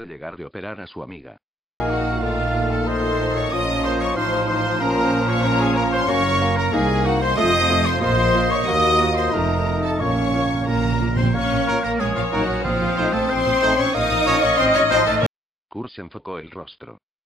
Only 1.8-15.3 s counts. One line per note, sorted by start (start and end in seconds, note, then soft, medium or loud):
1.80 3.48 A#1 medium
1.80 3.48 A#2 medium
1.80 2.22 D#3 medium
1.80 2.19 A#3 medium
1.80 2.23 D#4 medium
1.80 3.52 D#4 medium
1.80 2.23 F#4 medium
1.80 1.92 G#4 medium
1.80 2.24 A#4 medium
1.80 2.88 F5 medium
1.89 2.22 F#4 medium
1.89 2.24 F#4 medium
1.89 2.22 F#5 medium
2.22 2.86 D#3 medium
2.22 3.50 A3 medium
2.22 3.50 F4 medium
2.22 2.70 F4 medium
2.22 2.71 F4 medium
2.22 2.86 A4 medium
2.22 2.71 F5 medium
2.22 2.72 F5 medium
2.70 2.89 A4 medium
2.70 2.88 A4 medium
2.70 2.87 A5 medium
2.70 2.88 A5 medium
2.87 3.55 D#3 medium
2.87 3.52 A4 medium
2.87 3.51 A4 medium
2.87 3.37 C5 medium
2.87 3.36 C5 medium
2.87 4.15 D#5 medium
2.87 3.35 C6 medium
3.36 3.54 C#5 medium
3.36 3.52 C#5 medium
3.36 3.53 C#6 medium
3.36 3.53 C#6 loud
3.52 4.16 A#1 medium
3.52 4.15 A#2 medium
3.52 6.04 F3 medium
3.52 4.16 F3 medium
3.52 4.16 C#4 medium
3.52 4.18 F4 medium
3.52 4.16 A#4 medium
3.52 3.84 D#5 medium
3.52 3.86 D#6 medium
3.52 3.85 D#6 loud
3.84 4.02 C5 medium
3.84 4.01 C5 medium
3.84 4.00 C6 medium
3.84 3.91 C6 loud
4.00 4.07 C#5 medium
4.00 4.16 C#5 medium
4.00 4.18 C#6 medium
4.00 4.17 C#6 loud
4.16 4.79 A1 medium
4.16 4.79 A2 medium
4.16 4.79 F3 medium
4.16 4.80 D#4 medium
4.16 4.81 D#4 medium
4.16 4.48 C5 medium
4.16 5.44 C5 medium
4.16 4.47 C5 medium
4.16 6.04 F5 medium
4.16 4.48 C6 medium
4.16 4.47 C6 loud
4.48 4.80 C5 medium
4.48 4.79 C6 medium
4.48 4.80 C6 loud
4.80 6.08 A#1 medium
4.80 6.08 A#2 medium
4.80 5.43 F3 medium
4.80 5.43 C#4 medium
4.80 6.70 C#4 medium
4.80 5.30 A#4 loud
4.80 5.27 A#4 medium
4.80 5.29 A#5 medium
4.80 5.28 A#5 loud
5.27 5.44 C#5 medium
5.27 5.46 C#5 medium
5.27 5.43 C#6 medium
5.27 5.45 C#6 loud
5.44 6.07 F3 medium
5.44 6.07 C#4 medium
5.44 5.62 A#4 medium
5.44 5.60 A#4 loud
5.44 6.08 C#5 medium
5.44 5.50 A#5 medium
5.44 5.60 A#5 loud
5.60 5.76 G#4 medium
5.60 5.75 G#4 medium
5.60 5.77 G#5 medium
5.60 5.76 G#5 loud
5.76 5.83 A#4 loud
5.76 5.92 A#4 medium
5.76 5.92 A#5 medium
5.92 5.99 C5 medium
5.92 6.08 C5 medium
5.92 6.11 C6 medium
5.92 6.08 C6 loud
6.08 6.66 F#1 medium
6.08 6.66 F#2 loud
6.08 6.16 A#3 medium
6.08 7.37 A#3 medium
6.08 6.23 A#3 medium
6.08 6.23 C#4 medium
6.08 6.16 F#4 medium
6.08 7.08 A#4 medium
6.08 6.58 C#5 loud
6.08 6.57 C#6 loud
6.08 6.36 C#6 loud
6.40 6.49 A#3 medium
6.40 6.56 A#3 medium
6.40 6.56 C#4 medium
6.40 6.48 F#4 medium
6.57 6.75 A#4 medium
6.57 6.65 A#4 medium
6.57 6.73 A#5 medium
6.57 6.74 A#5 loud
6.72 7.30 C2 medium
6.72 6.80 A#3 medium
6.72 6.88 A#3 medium
6.72 6.80 D#4 medium
6.72 7.35 D#4 medium
6.72 6.88 D#4 medium
6.72 7.07 G#4 medium
6.72 7.06 G#4 loud
6.72 7.05 G#5 loud
6.72 7.05 G#5 medium
7.04 7.12 A#3 medium
7.04 7.20 A#3 medium
7.04 7.12 D#4 medium
7.04 7.20 D#4 medium
7.04 7.21 F#4 medium
7.04 7.22 F#4 medium
7.04 7.21 F#5 loud
7.04 7.21 F#5 medium
7.21 7.37 C5 medium
7.21 7.38 C5 medium
7.21 7.40 C6 medium
7.21 7.38 C6 loud
7.36 7.95 F1 medium
7.36 7.94 F2 loud
7.36 7.45 A3 medium
7.36 8.00 A3 medium
7.36 7.52 A3 medium
7.36 8.49 F4 medium
7.36 7.45 F4 medium
7.36 7.52 F4 medium
7.36 7.98 C5 medium
7.36 7.87 D#5 loud
7.36 7.85 D#5 loud
7.36 7.85 D#6 loud
7.36 7.86 D#6 loud
7.69 7.77 A3 medium
7.69 7.84 A3 medium
7.69 7.77 F4 medium
7.69 7.84 F4 medium
7.86 8.01 C5 medium
7.86 8.01 C6 loud
7.86 7.93 C6 medium
8.00 8.59 A#1 loud
8.00 8.59 A#2 medium
8.00 8.09 A#3 medium
8.00 9.32 A#3 medium
8.00 8.17 A#3 medium
8.00 8.09 F4 medium
8.00 8.17 F4 medium
8.00 8.52 C5 loud
8.00 8.50 C5 loud
8.00 10.02 D#5 loud
8.00 8.49 C6 loud
8.34 8.42 A#3 medium
8.34 8.50 A#3 medium
8.34 8.42 F4 medium
8.34 8.49 F4 medium
8.50 8.66 C#5 medium
8.50 8.67 C#5 medium
8.50 8.56 C#6 medium
8.50 8.67 C#6 loud
8.65 9.25 D#2 medium
8.65 8.74 A#3 medium
8.65 9.29 A#3 medium
8.65 9.31 F#4 medium
8.65 8.74 F#4 medium
8.65 9.01 F#4 medium
8.65 9.02 D#5 loud
8.65 9.16 D#5 loud
8.65 9.16 D#6 loud
8.99 9.07 A#3 medium
8.99 9.34 F4 medium
8.99 9.07 F#4 medium
9.14 9.23 C5 medium
9.14 9.34 C5 medium
9.14 9.34 C6 medium
9.14 9.33 C6 medium
9.32 9.93 F1 medium
9.32 9.92 F2 medium
9.32 10.02 A3 medium
9.32 10.00 A3 medium
9.32 9.41 A3 medium
9.32 10.00 D#4 medium
9.32 9.41 F4 medium
9.32 9.85 A#4 medium
9.32 9.83 A#4 medium
9.32 9.83 A#5 medium
9.66 9.74 A3 medium
9.66 9.75 F4 medium
9.83 9.90 A4 medium
9.83 10.00 A4 medium
9.83 10.01 A5 medium
9.83 10.00 A5 medium
9.99 10.60 A#1 medium
9.99 10.08 A#2 soft
9.99 10.60 A#2 medium
9.99 10.08 A#3 medium
9.99 11.01 A#3 medium
9.99 11.02 A#3 medium
9.99 11.00 C#4 medium
9.99 10.08 F4 medium
9.99 10.66 C#5 medium
9.99 10.67 C#6 medium
9.99 10.66 C#6 loud
10.09 10.16 A#2 soft
10.17 10.22 A#2 soft
10.23 10.30 A#2 soft
10.31 10.37 A#2 soft
10.31 10.42 A#3 medium
10.31 10.41 F4 medium
10.39 10.45 A#2 soft
10.46 10.53 A#2 soft
10.54 10.60 A#2 medium
10.61 10.68 A#2 medium
10.67 11.27 A#1 medium
10.67 11.26 A#2 medium
10.67 10.76 A#2 medium
10.67 10.75 A#3 medium
10.67 11.14 A#3 medium
10.67 10.75 F4 medium
10.67 11.19 A#4 medium
10.67 11.14 A#4 medium
10.67 11.14 A#5 loud
10.77 10.83 A#2 medium
10.84 10.91 A#2 medium
10.92 10.99 A#2 medium
11.00 11.07 A#2 medium
11.00 11.09 A#3 medium
11.00 11.09 F4 medium
11.08 11.15 A#2 medium
11.16 11.22 A#2 loud
11.16 11.34 C4 medium
11.16 11.34 C5 medium
11.16 11.36 C5 medium
11.16 11.34 C6 medium
11.23 11.30 A#2 medium
11.33 11.41 A#1 medium
11.33 11.96 A#3 medium
11.33 11.83 C#4 medium
11.33 11.96 A#4 medium
11.33 11.85 C#5 loud
11.33 11.83 C#5 medium
11.33 11.82 C#6 loud
11.33 12.02 F6 medium
11.51 11.58 A#1 medium
11.67 11.74 A#1 medium
11.67 11.78 A#3 medium
11.67 11.79 F4 medium
11.67 11.79 A#4 medium
11.84 11.91 A#1 medium
11.84 12.00 A#3 medium
11.84 12.02 A#4 medium
11.84 11.90 A#4 medium
11.84 11.90 A#5 medium
11.99 12.07 A#1 loud
11.99 12.16 G#3 medium
11.99 12.66 C#4 medium
11.99 12.16 G#4 medium
11.99 12.15 G#4 medium
11.99 12.66 A#4 medium
11.99 12.61 C#5 medium
11.99 12.06 G#5 loud
11.99 12.64 D#6 medium
12.15 12.23 A#1 medium
12.15 12.23 F3 medium
12.15 12.23 F4 medium
12.15 12.32 F4 medium
12.15 12.23 F5 medium
12.32 12.39 A#1 medium
12.32 12.64 F#3 medium
12.32 12.44 A#3 medium
12.32 12.44 D#4 medium
12.32 12.63 F#4 medium
12.32 12.65 F#4 medium
12.32 12.44 A#4 medium
12.32 12.64 F#5 medium
12.49 12.55 A#1 medium
12.64 12.72 A#1 medium
12.64 13.58 A#2 loud
12.64 13.12 F3 medium
12.64 13.94 C4 medium
12.64 13.14 F4 medium
12.64 13.94 C5 medium
12.64 13.12 F5 loud
12.64 13.92 D#6 medium
12.82 12.88 A#1 medium
12.97 13.04 A#1 medium
12.97 13.09 A3 medium
12.97 13.09 D#4 medium
12.97 13.08 C5 medium
13.13 13.20 A#1 medium
13.13 13.30 A3 medium
13.13 13.31 A4 medium
13.13 13.29 A4 medium
13.13 13.30 A5 loud
13.29 13.37 A#1 loud
13.29 13.77 C4 medium
13.29 13.78 C5 loud
13.29 13.79 C5 loud
13.29 13.78 C6 loud
13.46 13.53 A#1 medium
13.62 13.69 A#1 medium
13.62 13.74 A3 medium
13.62 13.73 D#4 medium
13.62 13.73 C5 medium
13.79 13.85 A#1 medium
13.79 13.95 C#4 loud
13.79 13.94 C#5 medium
13.79 13.96 C#5 medium
13.79 13.95 C#6 loud
13.94 14.01 A#1 medium
13.94 14.60 A#3 medium
13.94 14.42 D#4 loud
13.94 14.44 D#5 loud
13.94 15.24 D#5 medium
13.94 15.20 D#5 loud
13.94 14.43 D#5 loud
13.94 14.42 D#6 loud
13.94 15.20 F6 medium
14.11 14.17 A#1 medium
14.26 14.33 A#1 medium
14.26 14.37 F3 medium
14.26 14.38 C#4 medium
14.26 14.37 C#5 loud
14.43 14.49 A#1 medium
14.43 14.58 C#4 loud
14.43 14.58 C#5 medium
14.43 14.58 C#5 loud
14.43 14.58 C#6 loud
14.58 14.65 A1 loud
14.58 14.74 C4 loud
14.58 15.22 D#4 medium
14.58 14.65 C5 loud
14.58 14.77 C5 loud
14.58 14.64 C6 loud
14.74 14.81 A1 medium
14.74 14.81 C#4 loud
14.74 14.80 C#5 loud
14.74 14.90 C#5 loud
14.74 14.81 C#6 loud
14.90 14.97 A1 medium
14.90 15.02 F3 medium
14.90 14.97 C4 medium
14.90 15.02 D#4 medium
14.90 14.97 C5 loud
14.90 15.02 C5 medium
14.90 15.06 C6 loud
15.06 15.13 A1 medium
15.06 15.22 A3 loud
15.06 15.12 A4 medium
15.06 15.25 A4 loud
15.06 15.14 A5 loud
15.22 15.26 A#1 loud
15.22 15.26 A#2 loud
15.22 15.26 A#3 loud
15.22 15.26 C#4 loud
15.22 15.26 A#4 loud
15.22 15.26 C#5 medium
15.22 15.26 A#5 loud
15.22 15.26 F6 medium